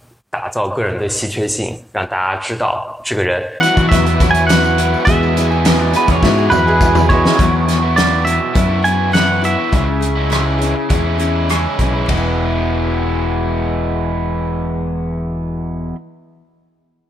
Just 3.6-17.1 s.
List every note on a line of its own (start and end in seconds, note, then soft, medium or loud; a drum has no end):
3.60 4.09 E2 medium
3.60 3.91 B2 medium
3.60 3.79 E3 medium
3.60 3.78 B3 medium
3.60 5.05 E4 medium
3.60 3.76 F#4 medium
3.60 5.05 F#4 medium
3.60 3.77 B4 medium
3.60 5.05 B4 medium
3.60 3.77 E5 medium
3.60 3.88 F#5 medium
3.60 closed hi-hat medium
3.64 3.93 F#3 soft
3.64 3.77 E4 medium
3.64 3.76 F#4 medium
3.64 tambourine medium
3.77 3.89 E3 medium
3.77 4.08 E3 medium
3.77 4.08 B3 medium
3.77 4.07 E4 medium
3.77 4.06 F#4 medium
3.77 kick medium
3.77 closed hi-hat soft
3.89 4.16 E2 loud
3.89 4.13 F#4 medium
3.89 4.13 B4 medium
3.89 4.30 E5 medium
3.89 kick loud
3.89 closed hi-hat loud
3.93 4.21 E2 medium
3.93 4.21 E3 medium
3.93 4.22 F#3 medium
3.93 4.22 B3 medium
3.93 4.22 E4 medium
3.93 4.22 F#4 medium
3.93 4.14 E5 medium
3.93 snare soft
3.93 tambourine soft
4.06 4.20 E3 medium
4.06 4.21 B3 medium
4.06 4.22 E4 medium
4.06 4.22 F#4 medium
4.06 closed hi-hat soft
4.20 4.94 E2 medium
4.20 4.37 E3 medium
4.20 4.37 B3 medium
4.20 4.36 E4 medium
4.20 4.42 F#4 medium
4.20 4.35 F#4 medium
4.20 4.42 B4 medium
4.20 4.42 C#5 medium
4.20 kick medium
4.20 closed hi-hat medium
4.20 tambourine medium
4.26 4.49 F#3 soft
4.31 4.46 G#5 loud
4.31 closed hi-hat medium
4.35 4.50 E3 medium
4.35 4.51 B3 medium
4.35 4.51 E4 medium
4.35 4.52 F#4 medium
4.35 tambourine soft
4.47 5.07 E2 loud
4.47 5.06 B2 loud
4.47 4.78 E3 loud
4.47 4.79 F#3 medium
4.47 4.92 F#4 medium
4.47 4.92 B4 medium
4.47 5.05 F#5 loud
4.47 snare loud
4.47 closed hi-hat medium
4.47 tambourine loud
4.51 4.80 B3 loud
4.51 4.80 E4 loud
4.51 4.81 F#4 loud
4.51 4.93 F#5 medium
4.64 tambourine medium
4.78 5.08 E3 medium
4.78 5.09 F#3 soft
4.78 5.09 B3 medium
4.78 5.09 E4 medium
4.78 5.10 F#4 medium
4.78 closed hi-hat medium
4.78 tambourine soft
4.94 tambourine soft
5.05 5.93 E2 loud
5.05 5.64 E2 medium
5.05 5.64 B2 medium
5.05 5.35 E3 medium
5.05 5.50 F#4 loud
5.05 5.50 G#4 medium
5.05 5.82 E5 medium
5.05 kick loud
5.05 closed hi-hat medium
5.05 tambourine soft
5.09 5.36 G#3 medium
5.09 5.36 B3 medium
5.09 7.38 E4 medium
5.09 5.37 E4 medium
5.09 7.38 F#4 medium
5.09 5.37 F#4 medium
5.09 7.38 G#4 medium
5.09 5.37 G#4 medium
5.09 5.51 E5 loud
5.23 tambourine soft
5.36 5.52 E3 medium
5.36 5.52 G#3 medium
5.36 5.51 B3 medium
5.36 5.66 E4 medium
5.36 5.66 F#4 medium
5.36 5.49 G#4 medium
5.36 closed hi-hat medium
5.36 tambourine medium
5.51 5.65 E3 soft
5.51 5.65 G#3 medium
5.51 5.66 B3 medium
5.51 5.66 G#4 medium
5.51 tambourine soft
5.65 6.23 E2 medium
5.65 6.23 B2 medium
5.65 5.92 E3 medium
5.65 5.93 G#3 loud
5.65 5.94 B3 medium
5.65 6.08 F#4 medium
5.65 5.95 F#4 medium
5.65 6.08 G#4 medium
5.65 5.95 G#4 loud
5.65 6.08 B4 medium
5.65 snare loud
5.65 closed hi-hat medium
5.65 tambourine medium
5.69 5.93 E4 medium
5.82 6.18 D5 medium
5.93 6.10 E3 medium
5.93 6.09 G#3 medium
5.93 6.08 B3 medium
5.93 6.23 E4 medium
5.93 6.24 F#4 medium
5.93 6.07 G#4 medium
5.93 6.08 B4 medium
5.93 closed hi-hat medium
5.93 tambourine medium
6.08 6.21 E2 medium
6.08 6.39 E3 medium
6.08 6.38 G#3 medium
6.08 6.38 B3 medium
6.08 6.36 G#4 medium
6.08 6.66 C#5 medium
6.08 kick medium
6.08 closed hi-hat soft
6.08 tambourine soft
6.22 6.52 E2 medium
6.22 6.47 G#2 medium
6.22 6.52 E3 medium
6.22 6.52 G#3 medium
6.22 6.53 B3 medium
6.22 6.51 E4 medium
6.22 6.44 F#4 medium
6.22 6.52 F#4 medium
6.22 6.44 G#4 medium
6.22 6.45 E5 loud
6.22 kick medium
6.22 snare medium
6.22 tambourine soft
6.38 6.51 E3 medium
6.38 6.52 G#3 medium
6.38 6.53 B3 medium
6.38 6.54 G#4 medium
6.38 tambourine soft
6.50 7.26 E2 medium
6.50 6.68 E3 medium
6.50 6.67 G#3 medium
6.50 6.66 B3 medium
6.50 6.73 F#4 medium
6.50 6.81 F#4 medium
6.50 6.73 G#4 medium
6.50 7.05 B4 medium
6.50 6.74 E5 medium
6.50 mid tom medium
6.50 tambourine medium
6.55 6.65 G#4 medium
6.67 6.81 E3 medium
6.67 6.81 G#3 medium
6.67 6.82 B3 medium
6.67 6.82 G#4 medium
6.67 7.09 G#4 medium
6.67 tambourine soft
6.80 7.37 E2 loud
6.80 7.37 B2 loud
6.80 7.08 E3 medium
6.80 7.09 G#3 loud
6.80 7.10 B3 loud
6.80 7.23 F#4 medium
6.80 7.24 G#4 medium
6.80 7.11 G#4 loud
6.80 7.24 E5 medium
6.80 kick medium
6.80 tambourine loud
6.84 7.10 E4 medium
6.84 7.11 F#4 medium
6.95 mid tom medium
6.95 tambourine medium
7.09 7.37 E3 medium
7.09 7.37 G#3 medium
7.09 7.38 B3 medium
7.09 7.38 E4 medium
7.09 7.39 E4 medium
7.09 7.40 F#4 medium
7.09 7.38 G#4 medium
7.09 7.93 C#5 medium
7.09 kick medium
7.09 tambourine soft
7.25 snare medium
7.25 tambourine soft
7.38 7.82 E2 medium
7.38 8.38 E2 medium
7.38 7.82 B2 medium
7.38 7.53 E3 medium
7.38 7.69 F#3 medium
7.38 7.52 B3 medium
7.38 7.52 E4 medium
7.38 7.51 F#4 medium
7.38 kick medium
7.38 closed hi-hat medium
7.52 muted overdriven electric guitar stroke soft
7.68 7.96 F#3 soft
7.68 7.97 B3 soft
7.68 7.97 E4 soft
7.68 7.97 F#4 soft
7.68 snare soft
7.68 closed hi-hat medium
7.82 7.96 E3 soft
7.82 7.96 B3 medium
7.82 7.98 E4 medium
7.82 7.97 F#4 medium
7.96 8.69 E2 medium
7.96 8.70 B2 medium
7.96 8.41 E3 medium
7.96 8.26 F#3 medium
7.96 8.40 B3 medium
7.96 8.40 E4 medium
7.96 8.39 F#4 medium
7.96 8.27 D5 medium
7.96 snare medium
7.96 closed hi-hat medium
8.25 8.54 F#3 soft
8.25 8.55 B3 soft
8.25 8.55 E4 medium
8.25 8.55 F#4 soft
8.25 8.84 E5 medium
8.25 closed hi-hat medium
8.40 muted overdriven electric guitar stroke soft
8.54 9.55 F#2 medium
8.54 8.72 E3 medium
8.54 8.84 F#3 medium
8.54 8.70 B3 medium
8.54 8.70 E4 medium
8.54 8.68 F#4 medium
8.54 kick loud
8.54 closed hi-hat medium
8.69 8.84 E3 medium
8.69 8.84 B3 medium
8.69 8.86 E4 medium
8.69 8.86 F#4 medium
8.84 9.15 E3 medium
8.84 9.12 F#3 soft
8.84 9.14 B3 medium
8.84 9.16 E4 medium
8.84 9.15 F#4 medium
8.84 9.12 G#5 medium
8.84 closed hi-hat medium
9.13 9.71 E2 medium
9.13 9.71 B2 medium
9.13 9.44 E3 loud
9.13 9.43 F#3 medium
9.13 9.44 B3 medium
9.13 9.45 E4 loud
9.13 9.45 F#4 loud
9.13 9.44 F#5 medium
9.13 snare medium
9.13 closed hi-hat medium
9.41 9.60 E3 medium
9.41 9.72 F#3 soft
9.41 9.59 B3 medium
9.41 9.72 E4 medium
9.41 11.46 E5 medium
9.41 closed hi-hat soft
9.46 9.59 E4 medium
9.46 9.58 F#4 medium
9.59 9.73 E3 soft
9.59 9.72 B3 medium
9.59 9.74 E4 medium
9.59 9.71 F#4 medium
9.72 10.73 C#2 medium
9.72 10.16 C#3 medium
9.72 9.88 E3 medium
9.72 9.88 G#3 medium
9.72 9.87 C#4 medium
9.72 9.87 E4 medium
9.72 9.99 G#4 medium
9.72 kick medium
9.72 closed hi-hat medium
9.88 muted overdriven electric guitar stroke soft
10.01 10.31 C#4 soft
10.01 10.31 E4 soft
10.01 10.31 G#4 soft
10.01 closed hi-hat medium
10.16 10.31 G#3 medium
10.16 10.31 C#4 medium
10.16 10.32 E4 medium
10.31 11.05 C#3 medium
10.31 10.75 E3 medium
10.31 10.75 G#3 medium
10.31 10.75 C#4 medium
10.31 10.75 E4 medium
10.31 10.57 G#4 loud
10.31 cross-stick loud
10.31 closed hi-hat medium
10.59 10.89 C#4 soft
10.59 10.90 E4 medium
10.59 10.89 G#4 medium
10.59 closed hi-hat medium
10.76 muted overdriven electric guitar stroke soft
10.89 11.66 E2 medium
10.89 11.18 E3 medium
10.89 11.06 G#3 medium
10.89 11.05 C#4 medium
10.89 11.03 E4 medium
10.89 11.17 G#4 medium
10.89 kick medium
10.89 closed hi-hat medium
11.04 11.19 G#3 medium
11.04 11.20 C#4 medium
11.04 11.21 E4 medium
11.18 11.48 E3 medium
11.18 11.49 G#3 medium
11.18 11.50 C#4 medium
11.18 11.50 E4 medium
11.18 11.48 G#4 medium
11.18 closed hi-hat medium
11.49 12.06 C#3 medium
11.49 11.78 E3 medium
11.49 11.79 G#3 medium
11.49 11.80 C#4 medium
11.49 11.80 E4 loud
11.49 11.78 G#4 medium
11.49 cross-stick medium
11.49 closed hi-hat medium
11.79 12.04 B1 medium
11.79 12.07 E3 medium
11.79 11.95 G#3 medium
11.79 11.94 C#4 medium
11.79 11.92 E4 medium
11.79 12.08 G#4 medium
11.79 kick medium
11.79 closed hi-hat soft
11.93 12.08 G#3 soft
11.93 12.07 C#4 medium
11.93 12.06 E4 medium
12.07 15.91 E1 medium
12.07 15.94 E2 medium
12.07 15.95 B2 medium
12.07 15.95 E3 medium
12.07 15.95 G#3 medium
12.07 15.96 B3 medium
12.07 kick soft
12.07 ride medium
12.11 15.98 B3 medium
12.11 15.96 E4 medium
12.17 15.99 E4 medium
12.17 16.01 G#4 medium